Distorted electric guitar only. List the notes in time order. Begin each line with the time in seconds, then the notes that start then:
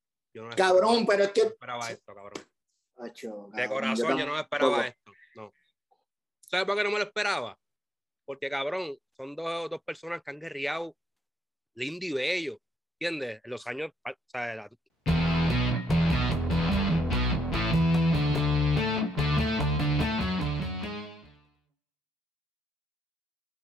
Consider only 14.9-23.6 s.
15.07 E2
15.48 B2
15.69 muted distorted electric guitar stroke
15.90 E2
16.11 B2
16.29 E2
16.50 E2
16.69 G2
16.89 E2
17.10 B2
17.31 E2
17.52 A2
17.72 E3
18.13 D3
18.35 D3
18.76 A3
18.97 muted distorted electric guitar stroke
19.18 D3
19.37 A3
19.59 D3
19.80 D3
20.00 A3
20.19 F#3
20.40 D3
20.61 F#3
20.81 G#3
21.23 D3